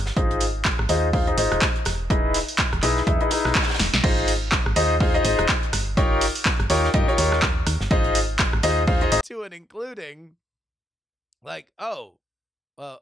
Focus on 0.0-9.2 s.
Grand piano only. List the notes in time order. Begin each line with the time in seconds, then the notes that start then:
0.17 D#4 F4 G#4 C5 D#5
0.89 D#4 F4 G#4 C5 D#5
1.13 D#4 F4 G#4 C5 F5
1.27 D#4 F4 G#4 C5 D#5
1.38 D#4 F4 G#4 C5 D#5
2.10 D#4 E4 G#4 B4 D#5
2.83 D#4 E4 G#4 B4 D#5
3.07 D#4 E4 G#4 B4 E5
3.21 D#4 E4 G#4 B4 D#5
3.31 D#4 E4 G#4 B4 D#5
4.04 D#4 F4 G#4 C5 D#5
4.76 D#4 F4 G#4 C5 D#5
5.00 D#4 F4 G#4 C5 F5
5.14 D#4 F4 G#4 C5 D#5
5.24 D#4 F4 G#4 C5 D#5
5.97 D#4 F4 G4 A#4 C#5
6.70 D#4 F4 G4 A#4 C#5
6.94 D#4 F4 G4 A#4 D#5
7.08 D#4 F4 G4 A#4 C#5
7.18 D#4 F4 G4 A#4 C#5
7.91 D#4 F4 G#4 C5 D#5
8.63 D#4 F4 G#4 C5 D#5
8.88 D#4 F4 G#4 C5 F5
9.02 D#4 F4 G#4 C5 D#5
9.12 D#4 F4 G#4 C5 D#5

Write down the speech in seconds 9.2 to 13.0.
to and including, like, oh, uh,